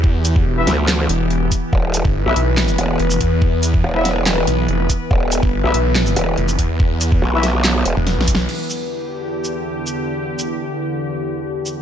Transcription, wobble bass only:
X:1
M:4/4
L:1/16
Q:1/4=142
K:Em
V:1 name="Wobble bass" clef=bass
z6 D,,4 z6 | E,,,3 z2 B,,, z4 E,,,2 z4 | z4 E,,,6 z6 | E,,,3 z2 B,,, z4 E,,,2 z4 |
z4 B,,,6 E,,, z4 z | z16 | z16 |]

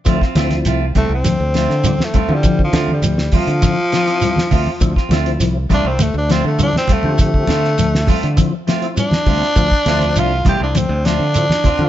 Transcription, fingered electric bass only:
X:1
M:4/4
L:1/16
Q:1/4=101
K:Dm
V:1 name="Fingered electric bass" clef=bass
D,, z D,,2 C,,2 C,, C,, D,, D,,2 D,2 z2 D,- | D,2 D,2 D,,2 z D,2 z4 z D,, z | D,, z D,,2 C,,2 C,, C,, D,, D,,2 D,2 z2 D,- | D,2 D,2 D,,2 z D,2 z4 z D,, z |
D,, z D,,2 C,,2 C,, C,, D,, D,,2 D,2 z2 D, |]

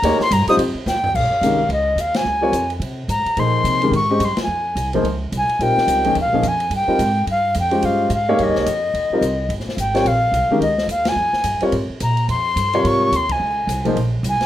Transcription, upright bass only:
X:1
M:4/4
L:1/8
Q:"Swing" 1/4=215
K:Bbdor
V:1 name="Upright bass" clef=bass
E,, z G,, z F,, z E,,2 | B,,, z C,,2 D,,2 E,,2 | D,,2 F,,2 C,2 A,, z | B,,2 C,2 A,,2 G,, z |
F,,2 C,,2 D,,2 C,, z | B,,, z D,,2 (3E,, C,, B,,, F,,2 | G,, z A,,2 G,,2 F,,2 | G,,2 A,,2 (3G,, E,, C,, F,,2 |
E,, z C,,2 G,,, z A,,,2 | B,,,2 C,, z D,,2 E,,2 | F,, z (3G,, F,, D,, A,, z B,,2 | F,,2 G,,2 A,,2 E,,2 |
D,,2 C,,2 B,,,2 C,, z |]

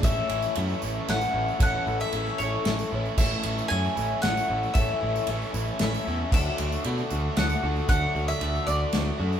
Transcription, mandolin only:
X:1
M:3/4
L:1/16
Q:1/4=115
K:A
V:1 name="Mandolin"
e8 f4 | f3 e3 c4 z2 | e4 g4 f4 | e6 z2 e3 z |
e8 f4 | f3 e3 d4 z2 |]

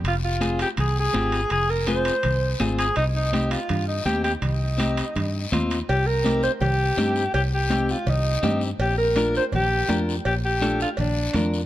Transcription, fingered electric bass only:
X:1
M:4/4
L:1/8
Q:1/4=165
K:Cm
V:1 name="Fingered electric bass" clef=bass
F,,,4 C,,2 A,,,2 | F,,,4 C,,2 A,,,2 | C,,4 G,,2 E,,2 | C,,4 G,,2 E,,2 |
[K:Cdor] C,,4 C,,2 G,,2 | C,,4 C,,2 G,,2 | B,,,4 B,,,2 F,,2 | B,,,4 B,,,2 F,,2 |]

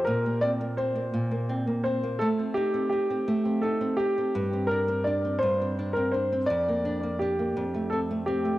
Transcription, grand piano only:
X:1
M:6/8
L:1/16
Q:3/8=56
K:Bb
V:1 name="Grand piano"
B2 d2 c6 c2 | A2 G2 G4 A2 G2- | G2 B2 d2 c3 B c2 | d4 G4 A2 G2 |]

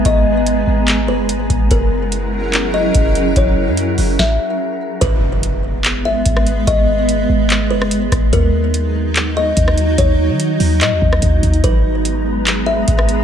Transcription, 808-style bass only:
X:1
M:4/4
L:1/16
Q:1/4=145
K:G#m
V:1 name="808-style bass" clef=bass
G,,,6 G,,,4 F,,,2 G,,,2 G,,,2 | F,,,12 F,,,4 | F,,,3 F,,3 F,,,2 z8 | G,,,12 G,,,4 |
G,,,6 G,,,4 F,,,2 G,,,2 G,,,2 | D,,12 D,,4 | D,,3 D,3 D,,2 A,, D,, D,,2 D,,2 D,,2 | G,,,12 G,,,4 |]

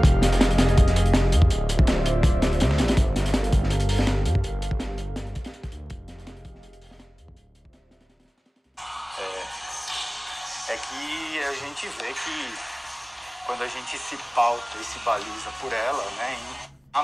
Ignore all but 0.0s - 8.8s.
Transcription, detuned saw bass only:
X:1
M:4/4
L:1/8
Q:"Swing 16ths" 1/4=164
K:F
V:1 name="Detuned saw bass" clef=bass
F,,,6- F,,, F,, | D,,,6 D,, A,,, | G,,,6- G,,, G,, | G,,,4- G,,, z2 D,, |
F,,,6- F,,, F,, | D,,,4- D,,, z2 C,, |]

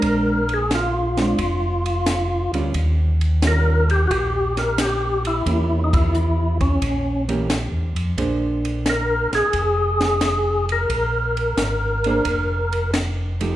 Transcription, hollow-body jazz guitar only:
X:1
M:4/4
L:1/8
Q:"Swing" 1/4=88
K:Bbmix
V:1 name="Hollow-body jazz guitar"
[A,CD] z2 [A,CD] z3 [G,_DF] | z2 [E,G,_DF] z4 z | [=E,B,^CG]3 z2 [E,B,CG] z2 | [B,DAc]4- [B,DAc] z3 |
z3 [B,DAc] z3 [F,=A,EG] |]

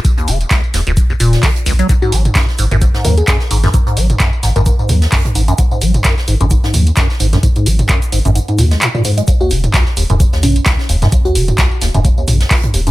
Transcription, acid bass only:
X:1
M:4/4
L:1/16
Q:"Swing 16ths" 1/4=130
K:Abdor
V:1 name="Acid bass" clef=bass
z E,, D, z D,, z E,, D,, z E,, B,,2 E, z D,, G, | A,, A,, G, z G,, z A,, G,, A,, A,, G, z G,, z A,, G,, | A,, A,, G, z G,, z A,, G,, A,, A,, G, z G,, z A,, G,, | A,, A,, G, z G,, z A,, G,, A,, A,, G, z G,, z A,, G,, |
A,, A,, G, z G,, z A,, G,, A,, A,, C, A, A,, B,, A,, A, | E,, E,, D, z D,, z E,, G,, E,, E,, D, z D,, z E,, G,, | E,, E,, D, z D,, z E,, G,, E,, E,, D, z D,, z E,, G,, |]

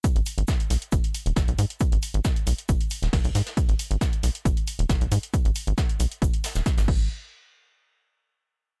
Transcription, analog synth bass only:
X:1
M:4/4
L:1/16
Q:1/4=136
K:G#m
V:1 name="Analog synth bass" clef=bass
z G,,, z G,,, z2 B,,, z G,,, z2 D,,, G,,, B,,, G,, z | z G,,, z G,,, z2 B,,, z G,,, z2 D,,, G,,, B,,, G,, z | z G,,, z G,,, z2 B,,, z G,,, z2 D,,, G,,, B,,, G,, z | z G,,, z G,,, z2 B,,, z G,,, z2 D,,, z G,,, G,,,2 |
z16 |]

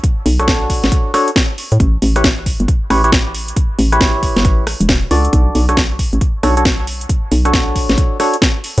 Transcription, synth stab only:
X:1
M:4/4
L:1/16
Q:"Swing 16ths" 1/4=136
K:Bm
V:1 name="Synth stab"
z3 [DFAc]6- [DFAc] [DFAc] z4 z | z3 [EGBc] z6 [EGBc] [EGBc] z4 | z3 [EGBc]6- [EGBc] z4 [DFAd]2- | [DFAd]3 [DFAc] z6 [DFAc] [DFAc] z4 |
z3 [DFAc]6- [DFAc] [DFAc] z4 z |]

